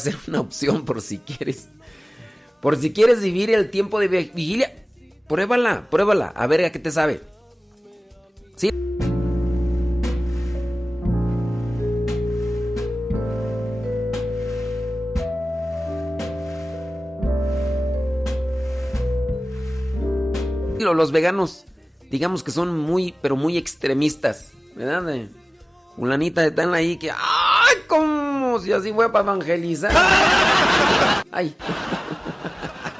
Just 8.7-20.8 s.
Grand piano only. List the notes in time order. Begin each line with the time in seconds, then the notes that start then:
Already playing: G3 A3 C4 A4 E5
9.00 F3 B3 C#4 D4 A4
10.05 B4
10.55 C#5
11.02 F3 A#3
11.08 C4 D4
11.13 G#4
13.13 G3 A3 C4 E4 A4
15.71 D5
15.86 D4 G4
16.21 C5
16.74 B4
17.18 G3 A3
17.24 C4 E4
17.30 A4
19.93 G3 A#3
19.99 D4 E4
20.04 G4
20.35 A#4
20.63 C5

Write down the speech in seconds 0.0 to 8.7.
ser una opción por si quieres. Por si quieres vivir el tiempo de vigilia, pruébala, pruébala, a ver a qué te sabe. Sí,